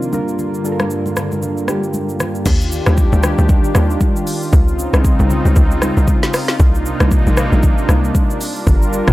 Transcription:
0.00 0.11 C3 medium
0.00 0.15 F3 medium
0.00 2.42 A#3 medium
0.00 0.15 C4 medium
0.00 0.13 D4 medium
0.00 0.15 D#4 medium
0.00 2.42 F4 medium
0.00 0.14 A#4 loud
0.00 0.11 D5 medium
0.00 shaker medium
0.12 2.43 G2 medium
0.12 2.43 D3 medium
0.12 0.56 G3 medium
0.12 0.56 D4 medium
0.12 0.56 F4 medium
0.12 0.57 A#4 loud
0.12 low conga medium
0.12 shaker medium
0.28 shaker soft
0.39 low conga medium
0.39 shaker medium
0.54 shaker soft
0.64 1.48 G3 medium
0.64 1.48 D4 medium
0.64 1.49 F4 medium
0.64 0.73 A4 medium
0.64 shaker medium
0.72 1.52 A#4 loud
0.80 cross-stick medium
0.80 high conga medium
0.80 shaker soft
0.90 shaker medium
1.06 high conga medium
1.06 shaker soft
1.16 cross-stick medium
1.16 low conga medium
1.16 shaker medium
1.32 high conga medium
1.32 shaker soft
1.42 low conga medium
1.42 shaker medium
1.57 shaker soft
1.67 2.31 G3 medium
1.67 2.32 D4 medium
1.67 2.32 F4 medium
1.67 2.33 G4 medium
1.67 cross-stick medium
1.67 high conga medium
1.67 shaker medium
1.83 shaker soft
1.94 high conga medium
1.94 shaker medium
2.09 shaker medium
2.20 cross-stick medium
2.20 low conga medium
2.20 shaker medium
2.35 shaker soft
2.45 2.81 D#2 loud
2.45 4.51 D#3 medium
2.45 4.50 D4 medium
2.45 8.37 F4 medium
2.45 4.51 G4 loud
2.45 kick loud
2.45 crash loud
2.45 low conga medium
2.45 shaker medium
2.61 shaker medium
2.72 shaker loud
2.86 3.09 D#2 loud
2.86 cross-stick loud
2.86 high conga medium
2.86 shaker medium
2.97 kick loud
2.97 shaker medium
3.12 3.35 D2 loud
3.12 high conga medium
3.12 shaker medium
3.23 cross-stick loud
3.23 low conga medium
3.23 shaker loud
3.38 3.61 D2 medium
3.38 high conga medium
3.38 shaker medium
3.49 kick loud
3.49 low conga medium
3.49 shaker medium
3.64 shaker medium
3.75 3.97 D#2 loud
3.75 cross-stick medium
3.75 high conga medium
3.75 shaker loud
3.90 shaker soft
4.01 kick medium
4.01 high conga medium
4.01 shaker medium
4.16 shaker medium
4.27 open hi-hat medium
4.27 shaker loud
4.42 shaker soft
4.52 4.88 C#2 loud
4.52 6.57 C#3 medium
4.52 6.57 C4 medium
4.52 6.57 D#4 medium
4.52 kick loud
4.52 low conga medium
4.52 shaker medium
4.68 shaker medium
4.79 shaker medium
4.93 5.16 C2 medium
4.93 cross-stick loud
4.93 high conga medium
4.93 shaker medium
5.04 kick loud
5.04 shaker medium
5.19 5.42 C2 medium
5.19 high conga medium
5.19 shaker medium
5.30 low conga medium
5.30 shaker loud
5.45 5.55 C#2 medium
5.45 high conga medium
5.45 shaker medium
5.56 5.91 C#2 loud
5.56 kick loud
5.56 low conga medium
5.56 shaker medium
5.71 shaker medium
5.82 cross-stick medium
5.82 high conga medium
5.82 shaker loud
5.97 6.06 C2 medium
5.97 shaker soft
6.08 kick medium
6.08 high conga medium
6.08 shaker medium
6.23 snare medium
6.23 shaker medium
6.34 cross-stick loud
6.34 open hi-hat medium
6.34 shaker loud
6.48 snare medium
6.48 shaker soft
6.59 6.95 C2 loud
6.59 8.39 C3 medium
6.59 8.39 A#3 medium
6.59 9.12 D4 medium
6.59 8.39 D#4 medium
6.59 kick loud
6.59 low conga medium
6.59 shaker medium
6.75 shaker medium
6.86 shaker medium
7.00 7.23 C2 loud
7.00 cross-stick loud
7.00 high conga medium
7.00 shaker soft
7.11 kick loud
7.11 shaker medium
7.27 7.49 A#1 medium
7.27 high conga medium
7.27 shaker medium
7.37 cross-stick loud
7.37 low conga medium
7.37 shaker loud
7.52 7.74 A#1 medium
7.52 high conga medium
7.52 shaker medium
7.63 kick loud
7.63 low conga medium
7.63 shaker medium
7.78 shaker medium
7.89 8.11 C2 loud
7.89 cross-stick medium
7.89 high conga medium
7.89 shaker loud
8.04 shaker medium
8.15 kick medium
8.15 high conga medium
8.15 shaker medium
8.30 shaker medium
8.41 9.12 G3 medium
8.41 9.12 F4 medium
8.41 9.12 A#4 loud
8.41 open hi-hat medium
8.41 shaker loud
8.56 shaker soft
8.67 9.02 G1 loud
8.67 kick loud
8.67 low conga medium
8.67 shaker medium
8.82 shaker medium
8.93 shaker loud
9.07 9.12 F1 loud
9.07 cross-stick loud
9.07 mid tom loud
9.07 high conga medium
9.07 shaker medium

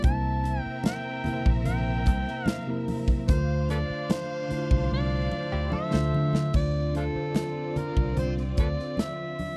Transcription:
0.02 0.58 C2 loud
0.02 1.10 C3 medium
0.02 1.11 A#3 medium
0.02 3.25 C4 medium
0.02 0.11 D4 medium
0.02 3.25 A#4 medium
0.02 1.12 C5 medium
0.02 3.25 E5 medium
0.02 0.60 A5 loud
0.02 kick loud
0.02 closed hi-hat medium
0.02 muted conga soft
0.10 1.15 E4 medium
0.44 closed hi-hat medium
0.44 muted conga soft
0.60 0.81 G5 loud
0.66 muted fingered electric bass stroke soft
0.84 1.49 G5 medium
0.84 snare loud
0.84 closed hi-hat loud
0.84 high conga medium
1.24 2.50 C3 medium
1.24 2.50 A#3 medium
1.24 2.51 E4 medium
1.24 1.33 A#4 medium
1.24 muted fingered electric bass stroke soft
1.24 closed hi-hat medium
1.24 low conga medium
1.33 2.55 C5 medium
1.46 1.64 A#1 medium
1.46 kick medium
1.65 2.07 A#1 medium
1.65 2.47 G5 medium
1.65 closed hi-hat medium
1.65 low conga medium
2.06 2.25 C2 medium
2.06 kick medium
2.06 closed hi-hat medium
2.06 muted conga soft
2.28 snare soft
2.46 2.84 F5 medium
2.46 snare loud
2.46 closed hi-hat medium
2.46 high conga medium
2.67 3.21 C3 medium
2.67 3.22 A#3 medium
2.67 3.22 E4 medium
2.67 3.23 A#4 medium
2.88 open hi-hat medium
2.88 high conga medium
3.07 kick medium
3.07 high conga medium
3.28 3.83 D2 loud
3.28 4.36 D3 medium
3.28 4.37 A3 medium
3.28 6.50 D4 medium
3.28 4.37 F4 medium
3.28 3.37 A#4 medium
3.28 6.50 C5 medium
3.28 3.67 C5 medium
3.28 6.50 F5 medium
3.28 kick loud
3.28 closed hi-hat medium
3.28 muted conga soft
3.38 4.41 C5 medium
3.69 3.79 A4 medium
3.69 3.78 B4 medium
3.69 4.13 D5 medium
3.69 closed hi-hat medium
3.69 muted conga soft
3.90 muted fingered electric bass stroke soft
4.10 4.92 C5 loud
4.10 snare loud
4.10 closed hi-hat loud
4.10 high conga medium
4.49 5.75 D3 medium
4.49 5.76 A3 medium
4.49 4.58 E4 medium
4.49 5.77 C5 medium
4.49 muted fingered electric bass stroke soft
4.49 closed hi-hat medium
4.58 5.80 F4 medium
4.71 4.89 C2 medium
4.71 kick medium
4.92 5.28 C2 medium
4.92 5.70 D5 loud
5.32 muted fingered electric bass stroke soft
5.32 muted conga soft
5.52 5.71 D2 medium
5.52 5.72 E4 soft
5.52 5.72 G4 medium
5.72 5.93 F4 medium
5.72 5.92 A4 medium
5.72 6.51 E5 loud
5.72 muted fingered electric bass stroke soft
5.72 high conga medium
5.91 6.11 D2 medium
5.91 6.46 D3 medium
5.91 6.47 A3 medium
5.91 6.47 F4 medium
5.91 6.51 A4 medium
5.91 6.51 C5 medium
5.91 6.48 C5 medium
5.91 snare medium
6.14 6.50 D3 loud
6.14 high conga medium
6.33 snare medium
6.33 high conga medium
6.53 7.08 D2 medium
6.53 6.89 D3 medium
6.53 9.57 D3 medium
6.53 9.57 C4 medium
6.53 6.90 D4 medium
6.53 9.57 F4 medium
6.53 6.91 F4 medium
6.53 6.91 C5 medium
6.53 9.57 D5 medium
6.53 6.93 D5 loud
6.53 kick loud
6.53 crash medium
6.53 muted conga soft
6.93 7.12 D3 medium
6.93 7.12 D4 medium
6.93 7.05 D4 medium
6.93 7.13 F4 medium
6.93 7.04 F4 medium
6.93 7.79 A4 medium
6.93 7.13 C5 medium
6.93 closed hi-hat medium
6.93 muted conga soft
7.13 8.57 D3 medium
7.13 8.58 D4 medium
7.13 8.59 F4 medium
7.13 8.59 C5 medium
7.13 muted fingered electric bass stroke soft
7.35 snare loud
7.35 closed hi-hat medium
7.35 high conga medium
7.76 8.18 A#4 medium
7.76 muted fingered electric bass stroke soft
7.76 closed hi-hat medium
7.76 low conga medium
7.97 8.15 C2 medium
7.97 kick medium
8.17 8.53 C2 medium
8.17 8.35 C5 medium
8.17 closed hi-hat medium
8.17 low conga medium
8.38 snare soft
8.57 8.76 D2 medium
8.57 8.68 A4 medium
8.57 8.67 B4 medium
8.57 9.02 D5 medium
8.57 kick medium
8.57 closed hi-hat medium
8.57 muted conga soft
8.79 snare soft
8.97 9.57 E5 medium
8.97 snare loud
8.97 closed hi-hat medium
8.97 high conga medium
9.39 open hi-hat medium
9.39 high conga medium

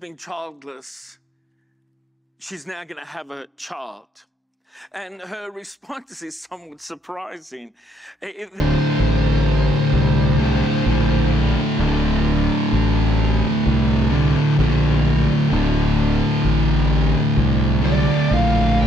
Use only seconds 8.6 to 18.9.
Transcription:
8.60 8.74 D1 medium
8.60 10.41 D2 medium
8.60 10.37 A2 medium
8.60 10.38 D3 loud
8.60 11.28 C5 medium
8.99 9.68 A1 medium
9.92 10.61 C2 loud
10.38 10.85 D2 medium
10.38 10.83 A2 medium
10.38 10.88 D3 medium
10.85 11.54 A#1 medium
10.85 11.78 D2 medium
10.85 11.76 A2 medium
10.85 11.81 D3 medium
11.79 12.47 D1 medium
11.79 14.13 D2 medium
11.79 14.09 A2 loud
11.79 14.10 D3 loud
12.72 13.40 A1 medium
13.66 14.34 C2 medium
14.11 14.57 D2 medium
14.11 14.55 A2 medium
14.11 14.60 D3 medium
14.57 15.27 A#1 medium
14.57 15.50 D2 medium
14.57 15.48 A2 medium
14.57 15.53 D3 medium
15.50 16.20 D1 loud
15.50 17.86 D2 medium
15.50 17.82 A2 medium
15.50 17.83 D3 loud
16.44 17.13 A1 medium
17.37 18.06 C2 medium
17.83 18.29 D2 medium
17.83 18.28 A2 medium
17.83 18.32 D3 medium
17.83 18.32 D5 medium
18.29 18.86 A#1 medium
18.29 18.86 D2 medium
18.29 18.86 A2 medium
18.29 18.86 D3 medium
18.29 18.80 F5 medium
18.81 18.86 G5 medium

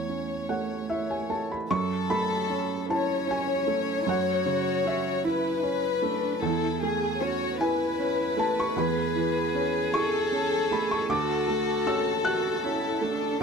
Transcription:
0.00 1.66 E2 soft
0.00 0.34 E3 soft
0.00 0.49 A3 soft
0.00 1.46 A3 medium
0.00 1.46 C#5 medium
0.09 0.73 C#4 soft
0.49 1.14 A3 soft
0.49 0.87 F#5 medium
0.89 1.54 E4 soft
0.89 1.08 E5 medium
1.11 1.29 G#5 medium
1.29 1.70 A3 soft
1.29 1.49 A5 medium
1.52 1.70 B5 medium
1.69 4.03 F#2 medium
1.69 2.85 A4 medium
1.69 2.07 C#6 medium
2.10 2.74 A3 medium
2.10 2.85 B5 medium
2.49 3.13 C#4 medium
2.89 4.08 C#4 medium
2.89 3.52 E4 medium
2.89 5.21 C#5 medium
2.89 3.27 A5 medium
3.27 3.91 C#4 medium
3.27 4.04 G#5 medium
3.67 4.30 A3 medium
4.06 6.38 F#2 medium
4.06 5.26 F#4 medium
4.06 4.82 F#5 medium
4.46 5.09 C#3 soft
4.85 5.48 C#4 medium
4.85 5.23 E5 medium
5.24 5.87 E4 medium
5.24 5.66 E4 medium
5.24 6.42 B4 medium
5.62 6.26 C#4 medium
5.62 6.03 C#4 medium
6.02 6.42 A3 soft
6.02 6.41 D4 medium
6.42 8.72 E2 medium
6.42 6.80 E4 medium
6.42 6.82 A4 medium
6.81 7.44 A3 soft
6.81 7.19 G#4 medium
6.81 7.22 G#4 medium
7.20 7.83 C#4 medium
7.20 7.60 F#4 medium
7.20 7.59 C#5 medium
7.58 8.75 E4 medium
7.58 8.22 E4 medium
7.58 9.89 B4 medium
7.58 8.34 G#5 medium
7.99 8.61 C#4 medium
8.37 8.99 A3 medium
8.37 8.56 A5 medium
8.60 8.76 C#6 medium
8.76 11.05 E2 medium
8.76 11.11 G#4 loud
8.76 9.90 B5 medium
9.15 9.78 E3 medium
9.54 10.17 C#4 medium
9.94 10.55 E4 medium
9.94 11.08 A4 medium
9.94 10.67 C#6 loud
10.32 10.94 C#4 medium
10.71 11.09 A3 medium
10.71 10.90 B5 medium
10.91 11.09 C#6 medium
11.09 13.36 D2 medium
11.09 12.25 F#4 loud
11.09 13.36 A4 medium
11.09 11.82 D6 loud
11.48 12.09 A3 medium
11.86 12.48 C#4 medium
11.86 12.22 E6 medium
12.25 12.66 F#4 medium
12.25 12.87 F#4 medium
12.25 13.36 F#6 loud
12.64 13.25 C#4 medium
12.64 13.05 E4 medium
13.01 13.43 A3 soft
13.01 13.41 D4 medium

